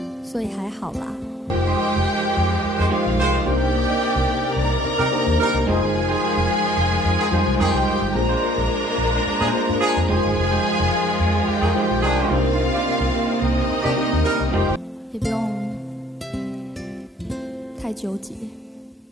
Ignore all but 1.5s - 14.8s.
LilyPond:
<<
  \new Staff \with { instrumentName = "Violin section" } { \time 4/4 \key f \dorian \tempo 4 = 109 <g' g''>2~ <g' g''>8 <f' f''>4 <g' g''>8~ | <g' g''>4. <bes' bes''>2 <aes' aes''>8~ | <aes' aes''>2. <g' g''>4 | <bes' bes''>2.~ <bes' bes''>8 <aes' aes''>8~ |
<aes' aes''>2 <g' g''>4. <f' f''>8~ | <f' f''>4. <ees' ees''>2 <g' g''>8 | }
  \new Staff \with { instrumentName = "Tine electric piano" } { \time 4/4 \key f \dorian <aes ees' f' g' c''>4 r4. <aes ees' f' g' c''>4 <bes d' ees' g' c''>8~ | <bes d' ees' g' c''>4 r4. <bes d' ees' g' c''>4 <aes ees' f' aes' c''>8~ | <aes ees' f' aes' c''>4 r4. <g aes ees' f' g' c''>4 r8 | <bes d' f' aes' c''>4. r4 <bes d' f' aes' c''>4 <aes ees' f' aes' c''>8~ |
<aes ees' f' aes' c''>4 r4. <aes ees' f' g' c''>4 <bes d' ees' g' c''>8~ | <bes d' ees' g' c''>4 r4. <bes c' ees' g' bes'>4 <aes ees' f' g' c''>8 | }
  \new Staff \with { instrumentName = "Clean electric guitar" } { \time 4/4 \key f \dorian r16 <aes ees' g' c''>16 <aes ees' g' c''>16 r4. r16 <aes ees' g' c''>16 r8 <aes ees' g' c''>16 <bes ees' g' d''>16 r16 | r16 <bes ees' g' d''>16 <bes ees' g' d''>16 r4. <bes ees' g' d''>16 <bes ees' g' d''>16 r8. <aes ees' g' c''>16 r16 | r16 <aes ees' g' c''>16 <aes ees' g' c''>16 r4. r16 <aes ees' g' c''>16 r8 <aes ees' g' c''>16 <aes ees' g' c''>16 r16 | r16 <aes d' f' c''>16 <aes d' f' c''>16 r4. <aes d' f' c''>16 <aes d' f' c''>16 r8. <aes ees' g' c''>16 r16 |
r16 <aes ees' g' c''>16 <aes ees' g' c''>16 r4. r16 <aes ees' g' c''>16 r8 <aes ees' g' c''>16 <bes ees' g' d''>16 r16 | r16 <bes ees' g' d''>16 <bes ees' g' d''>16 r4. <bes ees' g' d''>16 <bes ees' g' d''>16 r8. <aes ees' g' c''>16 r16 | }
  \new Staff \with { instrumentName = "Horn section" } { \time 4/4 \key f \dorian r2 r16 <aes g' c''>16 r8 <aes g' c''>8 r8 | r2 r16 <g ees' bes'>16 r8 <g ees' bes'>8 r8 | r2 r16 <ees c' aes'>16 r8 <ees c' aes'>8 r8 | r2 r16 <f d' aes'>16 r8 <f d' aes'>8 r8 |
r2 r16 <ees c' aes'>16 r8 <ees d' aes'>8. r16 | r2 r16 <ees d' g'>16 r8 <g ees' bes'>8 r8 | }
  \new Staff \with { instrumentName = "String section" } { \clef bass \time 4/4 \key f \dorian <ees f aes g'>2.~ <ees f aes g'>8 <c bes d''>8~ | <c bes d''>2.~ <c bes d''>8 <f aes f'>8~ | <f aes f'>1 | <aes bes d'>2.~ <aes bes d'>8 <ees f aes f'>8~ |
<ees f aes f'>2.~ <ees f aes f'>8 <c bes c'>8~ | <c bes c'>2.~ <c bes c'>8 <f aes g'>8 | }
  \new Staff \with { instrumentName = "Fingered electric bass" } { \clef bass \time 4/4 \key f \dorian f,,8 r16 f,,16 r8 f,8 r16 f,16 r16 bes,,16 c,8 c,8~ | c,8 r16 c,16 r8 c,8 r16 c16 r16 ees,16 r16 c,16 f,,16 g,,16 | f,,8 r16 f,,16 r8 f,,8 f,16 r16 f,16 c,16 f,16 c,16 r16 aes,,16 | bes,,8 r16 bes,,16 r8 bes,,8 r16 bes,16 r16 aes,16 r16 f,16 f,,16 g,,16 |
f,,8 r16 f,,16 r8 f,8 r16 f,16 r16 bes,,16 c,8 c,8~ | c,8 r16 c,16 r8 c,8 r16 c16 r16 ees,16 r16 c,16 f,,16 g,,16 | }
>>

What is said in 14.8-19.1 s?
也不用太纠结。